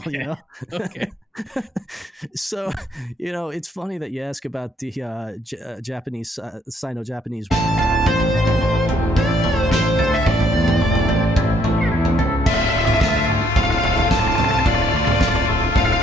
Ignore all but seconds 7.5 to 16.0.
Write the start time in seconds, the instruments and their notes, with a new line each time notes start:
Already playing: string section D3 C4 F4, clean electric guitar D3 A3
7.51 fingered electric bass A1, clean electric guitar C4, lead electric guitar A5, kick, snare
7.78 fingered electric bass D1, clean electric guitar F4, lead electric guitar A5, floor tom
8.06 fingered electric bass A1, clean electric guitar A2, string section A3 G4 C5, lead electric guitar C5, kick, floor tom
8.20 floor tom
8.34 fingered electric bass A1, clean electric guitar C4
8.47 floor tom
8.61 fingered electric bass A1, clean electric guitar A3
8.89 fingered electric bass E1, clean electric guitar C4, floor tom
9.16 fingered electric bass A1, clean electric guitar E4, lead electric guitar D5, kick, floor tom
9.44 fingered electric bass E1, clean electric guitar A3, floor tom
9.71 fingered electric bass A1, clean electric guitar E4, lead electric guitar C5, kick, snare
9.99 fingered electric bass D2, clean electric guitar A4, floor tom
10.14 lead electric guitar E5
10.26 fingered electric bass A1, clean electric guitar A2, lead electric guitar D5, kick, floor tom
10.40 floor tom
10.54 fingered electric bass E2, clean electric guitar C4
10.68 floor tom, mid tom
10.81 fingered electric bass E1, clean electric guitar A3
10.95 floor tom
11.08 fingered electric bass A1, clean electric guitar C4, floor tom
11.36 fingered electric bass A1, clean electric guitar E4, kick, floor tom
11.64 fingered electric bass A1, clean electric guitar A3, floor tom
11.92 fingered electric bass E2, clean electric guitar E4
12.05 floor tom
12.19 fingered electric bass C#2, clean electric guitar A4, floor tom
12.46 fingered electric bass D1, clean electric guitar D2, string section D3 A3 F4, overdriven electric guitar A3 F4, lead electric guitar E5, kick, floor tom, crash
12.54 overdriven electric guitar A3 F4, lead electric guitar E5
12.62 overdriven electric guitar A3 F4, lead electric guitar E5
12.69 overdriven electric guitar A3 F4, lead electric guitar E5
12.74 fingered electric bass D1, clean electric guitar D3
12.78 overdriven electric guitar A3 F4, lead electric guitar E5
12.86 overdriven electric guitar A3 F4, lead electric guitar E5, floor tom, mid tom
12.93 overdriven electric guitar A3 F4, lead electric guitar E5
13.01 fingered electric bass D2, overdriven electric guitar A3 F4, clean electric guitar F4, lead electric guitar E5, kick, snare, floor tom
13.09 overdriven electric guitar A3 F4, lead electric guitar E5
13.15 overdriven electric guitar A3 F4, lead electric guitar E5, floor tom
13.25 overdriven electric guitar A3 F4, clean electric guitar A3, mid tom
13.33 overdriven electric guitar A3 F4
13.41 overdriven electric guitar A3 F4
13.48 overdriven electric guitar A3 F4
13.56 fingered electric bass D1, clean electric guitar A2, overdriven electric guitar A3 F4, lead electric guitar F5, kick, floor tom
13.63 overdriven electric guitar A3 F4, lead electric guitar F5
13.71 overdriven electric guitar A3 F4, lead electric guitar F5
13.78 overdriven electric guitar A3 F4, lead electric guitar F5
13.84 fingered electric bass D1, clean electric guitar A3, overdriven electric guitar A3, lead electric guitar F5, floor tom
13.88 overdriven electric guitar F4
13.93 overdriven electric guitar A3 F4, lead electric guitar F5
13.97 lead electric guitar F5, floor tom
14.02 overdriven electric guitar A3 F4
14.10 fingered electric bass D1, clean electric guitar D3, overdriven electric guitar A3 F4, lead electric guitar A5, kick, snare, mid tom
14.18 overdriven electric guitar A3 F4, lead electric guitar A5
14.25 overdriven electric guitar A3 F4, lead electric guitar A5, floor tom
14.34 overdriven electric guitar A3 F4, lead electric guitar A5
14.38 fingered electric bass C2, clean electric guitar A3, overdriven electric guitar A3 F4, floor tom
14.45 lead electric guitar A5
14.49 overdriven electric guitar A3 F4, lead electric guitar A5
14.56 overdriven electric guitar A3 F4, lead electric guitar A5
14.66 fingered electric bass D1, clean electric guitar D2, overdriven electric guitar A3 F4, lead electric guitar D5, kick, floor tom
14.74 overdriven electric guitar A3 F4, lead electric guitar D5
14.81 overdriven electric guitar A3 F4, lead electric guitar D5
14.88 overdriven electric guitar A3 F4, lead electric guitar D5
14.93 fingered electric bass D2, clean electric guitar D3, overdriven electric guitar A3, lead electric guitar D5
14.99 overdriven electric guitar F4
15.04 overdriven electric guitar A3 F4, lead electric guitar D5, floor tom, mid tom
15.12 overdriven electric guitar A3 F4, lead electric guitar D5
15.19 fingered electric bass D1, overdriven electric guitar A3 F4, clean electric guitar F4, lead electric guitar D5, kick, snare, floor tom
15.27 overdriven electric guitar A3 F4, lead electric guitar D5
15.34 overdriven electric guitar A3 F4, lead electric guitar D5, floor tom
15.41 overdriven electric guitar A3
15.45 fingered electric bass D1, clean electric guitar A3, overdriven electric guitar F4
15.50 overdriven electric guitar A3 F4
15.58 overdriven electric guitar A3 F4
15.64 overdriven electric guitar A3
15.68 overdriven electric guitar A3 F4
15.75 fingered electric bass D1, clean electric guitar A2, overdriven electric guitar F4, lead electric guitar F5, kick, floor tom
15.80 overdriven electric guitar A3
15.84 overdriven electric guitar A3 F4, lead electric guitar F5
15.92 overdriven electric guitar A3 F4, lead electric guitar F5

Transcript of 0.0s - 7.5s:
You know. Okay. so you know it's funny that you ask about the uh, J- uh, japanese uh, sino-japanese